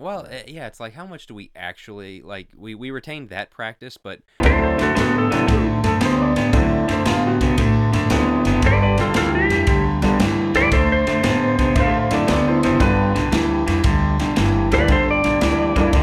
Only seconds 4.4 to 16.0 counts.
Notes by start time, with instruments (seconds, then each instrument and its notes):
Already playing: grand piano B4
4.43 upright bass D2, clean electric guitar D3 A3, grand piano F#3 C4 D4 E4 A4, electric slide guitar A4 C5, kick, snare, ride
4.62 electric slide guitar A4 C5
4.78 upright bass F#2, clean electric guitar D3 A3, electric slide guitar F#4, snare, ride
4.83 electric slide guitar A4
4.95 upright bass A2, clean electric guitar D3 B3, snare, ride
5.00 electric slide guitar F#4 A4
5.18 electric slide guitar A4
5.30 upright bass C3, clean electric guitar D3 B3, grand piano F#3 C4 D4 E4 A4, snare, ride
5.47 upright bass A2, clean electric guitar D3 A3, kick, snare, ride
5.84 upright bass F#2, clean electric guitar D3 A3, upright piano A4, snare, ride
6.01 upright bass D2, clean electric guitar D3 B3, upright piano C5, snare, ride
6.17 upright piano C#5
6.22 upright piano D5
6.36 upright bass A2, clean electric guitar D3 B3, snare, ride
6.53 upright bass D2, clean electric guitar D3 A3, grand piano F#3 C4 D4 E4 A4, kick, snare, ride
6.88 upright bass F#2, clean electric guitar D3 A3, upright piano C5, snare, ride
7.05 upright bass A2, clean electric guitar D3 B3, upright piano F4, snare, ride
7.27 upright piano F#4
7.41 upright bass C3, clean electric guitar D3 B3, kick, snare, ride
7.58 upright bass A2, clean electric guitar D3 A3, kick, snare, ride
7.93 upright bass F#2, clean electric guitar D3 A3, snare, ride
8.10 upright bass D2, clean electric guitar D3 B3, grand piano F#3 C4 D4 E4 A4, snare, ride
8.45 upright bass F#1, clean electric guitar D3 B3, snare, ride
8.62 upright bass G1, clean electric guitar G2 D3, electric slide guitar B4, kick, snare, ride
8.67 electric slide guitar D5
8.82 electric slide guitar B4 D5
8.97 upright bass B1, clean electric guitar G2 D3, electric slide guitar F4, snare, ride
9.01 electric slide guitar A4
9.14 upright bass D2, clean electric guitar G2 E3, electric slide guitar F4 A4, snare, ride
9.35 electric slide guitar G4
9.49 upright bass F2, clean electric guitar G2 E3, snare, ride
9.67 upright bass D2, clean electric guitar G2 D3, kick, snare, ride
10.02 upright bass B1, clean electric guitar G2 D3, grand piano G3 B3 D4 F4 A4, snare, ride
10.19 upright bass G1, clean electric guitar G2 E3, snare, ride
10.54 upright bass D2, clean electric guitar G2 E3, electric slide guitar B4 D5, snare, ride
10.72 upright bass D2, clean electric guitar D3 A3, electric slide guitar A4 C5, kick, snare, ride
10.92 electric slide guitar C5
11.06 upright bass F#2, clean electric guitar D3 A3, snare, ride
11.23 upright bass A2, clean electric guitar D3 B3, snare, ride
11.59 upright bass C3, clean electric guitar D3 B3, kick, snare, ride
11.75 upright bass A2, clean electric guitar D3 A3, upright piano C5 E5, kick, snare, ride
11.80 upright piano F5
11.96 upright piano C5 F5
12.10 upright bass F#2, clean electric guitar D3 A3, grand piano F#3 C4 D4 E4 A4, upright piano A4 D5, snare, ride
12.27 upright bass D2, clean electric guitar D3 B3, upright piano A4, snare, ride
12.32 upright piano D5
12.47 upright piano E4 C5
12.63 upright bass F#1, clean electric guitar D3 B3, upright piano E4 C5, snare, ride
12.79 upright bass G1, clean electric guitar G2 D3, grand piano G3 B3 D4 F4 A4, upright piano B4, kick, snare, ride
13.15 upright bass B1, clean electric guitar G2 D3, snare, ride
13.31 upright bass D2, clean electric guitar G2 E3, snare, ride
13.66 upright bass F2, clean electric guitar G2 E3, snare, ride
13.84 upright bass D2, clean electric guitar G2 D3, kick, snare, ride
14.20 upright bass B1, clean electric guitar G2 D3, snare, ride
14.36 upright bass G1, clean electric guitar G2 E3, snare, ride
14.71 upright bass D2, clean electric guitar G2 E3, grand piano G3 A#3 D4 F4 A4, electric slide guitar B4 D5, snare, ride
14.88 upright bass G1, clean electric guitar G2 D3, electric slide guitar A4 C5, kick, snare, ride
15.11 electric slide guitar D5
15.24 upright bass A#1, clean electric guitar G2 D3, snare, ride
15.41 upright bass D2, clean electric guitar G2 E3, snare, ride
15.75 upright bass F2, clean electric guitar G2 E3, grand piano G3 A#3 D4 F4 A4, kick, snare, ride
15.93 upright bass D2, clean electric guitar G2 D3, kick, snare, ride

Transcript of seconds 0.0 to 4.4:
well uh, yeah it's like how much do we actually like we we retained that practice but